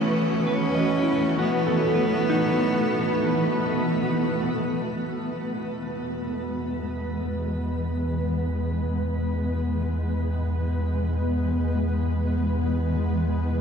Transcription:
Already playing: ambient pad E3 A3 B3 C#4 F#4 B4 C#5, synth drone E3 B3, cello A3, clean electric guitar A4 C#5 D#5
0.47 cello C#4, clean electric guitar B4
0.75 clean electric guitar D#5
1.03 clean electric guitar E4
1.39 cello B3, clean electric guitar F#4
1.67 clean electric guitar A4
1.95 clean electric guitar B4
2.29 clean electric guitar D#4
5.00 sub bass E2, ambient pad G#3
5.98 ambient pad E3

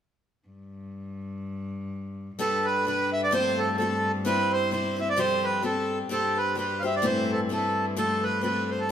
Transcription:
0.48 cello G2
2.37 cello G2, steel-string acoustic guitar G3 D4 A4 B4, accordion A4
2.65 accordion B4
2.85 steel-string acoustic guitar G3 D4 A4 B4, accordion B4
3.13 accordion E5
3.23 accordion D5
3.31 steel-string acoustic guitar A2 F3 A3 C4 F4 A4, accordion C5
3.59 accordion A4
3.78 steel-string acoustic guitar A3 C4 F4, accordion A4
3.82 steel-string acoustic guitar A4
4.25 steel-string acoustic guitar G3 C4 E4 C5, accordion B4
4.53 accordion C5
4.71 steel-string acoustic guitar G3 C4 E4 C5, accordion C5
4.97 steel-string acoustic guitar C4 E4 C5, accordion E5
5.10 accordion D5
5.17 steel-string acoustic guitar F3 G3 C4 G4 A4, accordion C5
5.44 accordion B4
5.62 steel-string acoustic guitar G3 C4 G4 A4, accordion A4
6.09 cello G2, steel-string acoustic guitar G3 D4 G4 C5, accordion A4
6.38 accordion B4
6.55 steel-string acoustic guitar G3 D4 G4 C5
6.60 accordion B4
6.80 steel-string acoustic guitar C5, accordion F5
6.84 steel-string acoustic guitar D4 G4, accordion E5
6.96 accordion D5
7.02 steel-string acoustic guitar A2 E3 A3 C4 E4 B4, accordion C5
7.32 accordion A4
7.49 steel-string acoustic guitar A3 C4 E4 B4, accordion A4
7.97 steel-string acoustic guitar F3 A3 C4 F4 A4, accordion A4
8.23 accordion B4
8.41 steel-string acoustic guitar A3 C4 F4 A4, accordion B4
8.71 accordion C5
8.80 accordion A4

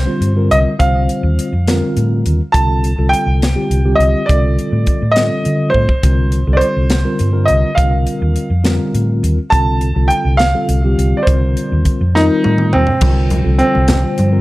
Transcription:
Already playing: grand piano C5
0.06 tine electric piano D3 G3 C4 F4 C5
0.21 fingered electric bass G2, closed hi-hat
0.36 tine electric piano D3 G3 C4 F4 A#4
0.51 fingered electric bass C2, grand piano D#5, closed hi-hat
0.79 fingered electric bass C2, tine electric piano D3 G3 C4 F4 C5, grand piano F5, kick, closed hi-hat
1.09 closed hi-hat
1.23 fingered electric bass D#2
1.39 closed hi-hat
1.52 fingered electric bass F2
1.67 tine electric piano D3 G3 C4 F4 A#4, snare, closed hi-hat
1.97 fingered electric bass A2, closed hi-hat
2.26 fingered electric bass D#2, closed hi-hat
2.52 fingered electric bass C2, tine electric piano D3 G3 C4 F4 A4, grand piano A5, kick, closed hi-hat
2.84 closed hi-hat
2.98 fingered electric bass C2, tine electric piano D3 G3 C4 F4 A4
3.09 grand piano G5
3.13 closed hi-hat
3.26 fingered electric bass C2
3.42 snare, closed hi-hat
3.55 tine electric piano D3 G3 C4 F4 G4
3.70 fingered electric bass C2, closed hi-hat
3.85 tine electric piano D3 G3 C4 F4 G4
3.96 fingered electric bass C2, grand piano D#5
4.00 closed hi-hat
4.26 fingered electric bass C2, tine electric piano D3 G3 C4 F4 A4, grand piano D5, kick
4.30 closed hi-hat
4.59 closed hi-hat
4.72 fingered electric bass A2
4.87 kick, closed hi-hat
5.02 fingered electric bass A2
5.12 grand piano D#5
5.16 tine electric piano D3 G3 C4 F4 A4, snare, closed hi-hat
5.45 fingered electric bass D3, closed hi-hat
5.70 grand piano C5
5.74 fingered electric bass A2, kick
5.89 kick
6.03 fingered electric bass C2, tine electric piano D3 G3 C4 F4 A#4, kick, closed hi-hat
6.32 closed hi-hat
6.47 fingered electric bass C2, tine electric piano D3 G3 C4 F4 A4
6.53 grand piano C5 D5
6.61 closed hi-hat
6.77 fingered electric bass C2
6.90 snare, closed hi-hat
7.04 tine electric piano D3 G3 C4 F4 A#4
7.19 fingered electric bass G2, closed hi-hat
7.32 tine electric piano D3 G3 C4 F4 A#4
7.46 fingered electric bass C2, grand piano D#5, closed hi-hat
7.75 fingered electric bass C2, tine electric piano D3 G3 C4 F4 A#4, grand piano F5, kick, closed hi-hat
8.07 closed hi-hat
8.22 fingered electric bass D#2
8.36 closed hi-hat
8.50 fingered electric bass F2
8.63 tine electric piano D3 G3 C4 F4 A#4, snare, closed hi-hat
8.94 fingered electric bass A2, closed hi-hat
9.23 fingered electric bass D#2, closed hi-hat
9.50 fingered electric bass C2, tine electric piano D3 G3 C4 F4 A4, grand piano A5, kick, closed hi-hat
9.81 closed hi-hat
9.96 fingered electric bass C2, tine electric piano D3 G3 C4 F4 A4
10.08 grand piano G5, closed hi-hat
10.25 fingered electric bass C2
10.37 grand piano F5, snare, closed hi-hat
10.54 tine electric piano D3 G3 C4 F4 A4
10.69 fingered electric bass C2, closed hi-hat
10.84 tine electric piano D3 G3 C4 F4 G4
10.98 fingered electric bass C2, closed hi-hat
11.17 grand piano D5
11.23 tine electric piano D3 G3, grand piano C5
11.27 fingered electric bass C2, tine electric piano C4 F4 A#4, kick, closed hi-hat
11.57 closed hi-hat
11.72 fingered electric bass D#2
11.85 kick, closed hi-hat
12.01 fingered electric bass F2
12.15 tine electric piano D#3 G3 C4 F4 A#4, grand piano D#4, snare
12.44 fingered electric bass A2, high tom
12.58 mid tom
12.73 fingered electric bass D#2, grand piano C4, mid tom
12.87 floor tom
13.01 fingered electric bass C2, tine electric piano D3 G3 C4 F4 A#4, kick, crash, muted conga
13.30 closed hi-hat, high conga, low conga
13.44 fingered electric bass C2, tine electric piano D3 G3 C4 F4 A4
13.59 grand piano C4, closed hi-hat
13.75 fingered electric bass C2, high conga, low conga
13.88 snare, closed hi-hat, muted conga, low conga
14.03 tine electric piano D3 G3 C4 F4 C5
14.18 fingered electric bass G2, closed hi-hat, high conga, low conga
14.32 tine electric piano D3 G3 C4 F4 A#4

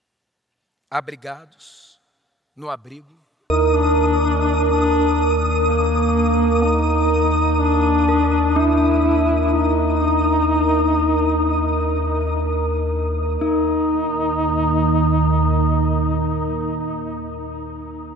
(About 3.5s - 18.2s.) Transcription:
Already playing: synth drone D#2, duduk D#4, ambient pad A#4 D#6, synth texture D#6
3.74 duduk D4
4.71 duduk D4
5.67 duduk A#3
6.63 duduk D#4
7.60 duduk D4
8.09 synth bell A#4
8.56 synth bell D4, duduk E4
9.54 duduk D#4
13.41 synth drone D#2 D#3, ambient pad A#3, synth bell D#4, duduk D#4
13.71 ambient pad A#4

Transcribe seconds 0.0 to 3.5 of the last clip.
abrigados no abrigo